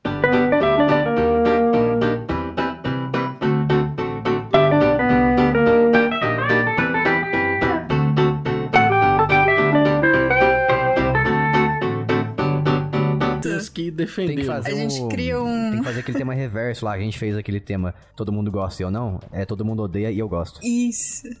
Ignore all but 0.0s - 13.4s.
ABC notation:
X:1
M:4/4
L:1/8
Q:"Swing" 1/4=214
K:G
V:1 name="Electric slide guitar"
z B2 d e d d _B- | _B6- B z | z8 | z8 |
e d2 B4 _B- | _B3 z4 z | z8 | z6 f g- |
g a g e2 d2 c- | c g6 z | z8 | z8 |]
V:2 name="Pedal steel guitar"
z8 | z8 | z8 | z8 |
z8 | z2 g e _e d2 A | B A G G4 z | z8 |
z8 | z4 c c2 A | A4 z4 | z8 |]
V:3 name="Clarinet"
z B,2 D G D D _B,- | _B,6- B, z | z8 | z8 |
G D2 B,4 _B,- | _B,3 z4 z | z8 | z6 A G- |
G A G G2 D2 E- | E c6 z | z8 | z8 |]
V:4 name="Hollow-body jazz guitar"
[D,G,B,DG] z [D,G,B,DG] z [D,G,B,DG] z [D,G,B,DG] z | [_E,G,_B,DG] z [E,G,B,DG] z [E,G,B,DG] z [E,G,B,DG] z | [E,G,CEB] z [E,G,CEB] z [E,G,CEB] z [E,G,CEB] z | [D,A,CFA] z [D,A,CFA] z [D,A,CFA] z [D,A,CFA] z |
[D,G,B,DG] z [D,G,B,DG] z [D,G,B,DG] z [D,G,B,DG] z | [_E,G,_B,DG] z [E,G,B,DG] z [E,G,B,DG] z [E,G,B,DG] z | [E,G,CEB] z [E,G,CEB] z [E,G,CEB] z [E,G,CEB] z | [D,A,CFA] z [D,A,CFA] z [D,A,CFA] z [D,A,CFA] z |
[D,G,B,DG] z [D,G,B,DG] z [D,G,B,DG] z [D,G,B,DG] z | [C,G,CEG] z [C,G,CEG] z [C,G,CEG] z [C,G,CEG] z | [D,A,CFA] z [D,A,CFA] z [D,A,CFA] z [D,A,CFA] z | [D,F,B,DG] z [D,F,B,DG] z [D,F,B,DG] z [D,F,B,DG] z |]
V:5 name="Upright bass" clef=bass
G,,,4 D,,4 | _E,,4 _B,,,4 | E,,4 C,4 | D,,4 A,,,4 |
G,,,2 B,,,2 C,,2 D,,2 | _E,,4 _B,,,4 | E,,4 F,,2 E,,2 | D,,4 B,,,2 A,,,2 |
G,,,4 D,,4 | C,,4 B,,,2 C,,2 | D,,4 A,,,4 | G,,,4 D,,4 |]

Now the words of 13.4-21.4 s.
temos que Tem defender. que fazer A gente um, cria um- Tem que fazer aquele tema reverso lá. A gente fez aquele tema todo mundo gosta e eu não. É todo mundo odeia e eu gosto. Isso.